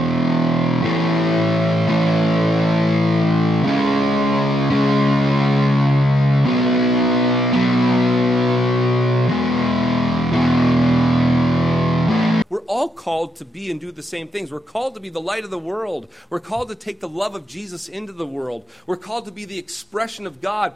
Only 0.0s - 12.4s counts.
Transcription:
Already playing: E2 B2 E3
0.82 A2 E3 A3
1.88 A2 E3 A3
3.64 C#3 G#3 C#4
4.70 C#3 G#3 C#4
6.45 B2 F#3 B3
7.53 B2 F#3 B3
9.28 E2 B2 E3
10.32 E2 B2 E3
12.08 A2 E3 A3

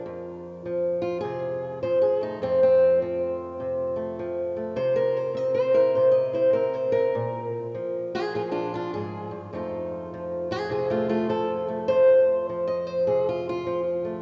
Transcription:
Already playing: F3
0.06 F2
0.66 F3
1.02 F4
1.21 C3 G#4
1.83 F3 C5
2.02 G#4
2.21 A3 D#4
2.42 F2 C4
2.63 C4
3.02 F3
3.60 C3
3.96 A3
4.19 F3
4.57 A3
4.76 C3 C5
4.96 A#4
5.17 C5
5.35 C4 D#5
5.55 C5
5.74 E4 A#4
5.95 C3 C5
6.12 D#5
6.33 E4 C5
6.53 C4 A#4
6.73 C5
6.92 E4 A#4
7.15 A#2
7.75 F3
8.15 F4 G#4
8.35 F3 F4 G#4
8.51 D4 F4
8.74 D4 F4
8.94 G#2 G#4
9.31 G2
9.53 F2 F3 A3 D#4 F4
10.14 F3
10.51 F4 G#4
10.70 C3 F4 G#4
10.90 A3 F4
11.09 A3 F4
11.29 F3 A4
11.68 A3
11.88 F2 C5
12.50 F3
12.68 D#5
12.87 C5
13.07 C3 G#4
13.29 F4
13.49 F4
13.67 F3
14.05 A3

